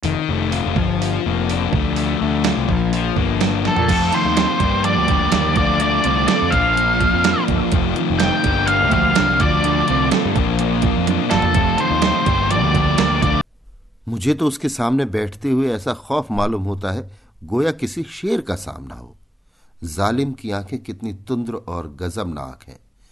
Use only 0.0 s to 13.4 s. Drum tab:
CC |----------------|----------------|x---------------|----------------|
HH |o---o---o---o---|o---o---o---o---|x-x-x-x-x-x-x-x-|x-x-x-x-x-x-x-x-|
SD |----------------|----o-------o-o-|----o-------o---|----o-------o---|
T1 |----------------|----------------|----------------|----------------|
FT |----------------|---------------o|----------------|----------------|
BD |------o-------o-|------o---o-----|o-----o---o---o-|------o---o---o-|

CC |----------------|----------------|----------------|
HH |x-x-x-x-x-x-x-x-|x-x-x-x-x-x-x-x-|x-x-x-x-x-x-x-x-|
SD |----o-------o---|----o---------o-|----o-------o---|
T1 |----------------|------------o---|----------------|
FT |----------------|---------------o|----------------|
BD |o-----o---o---o-|------o---o-----|o-----o---o---o-|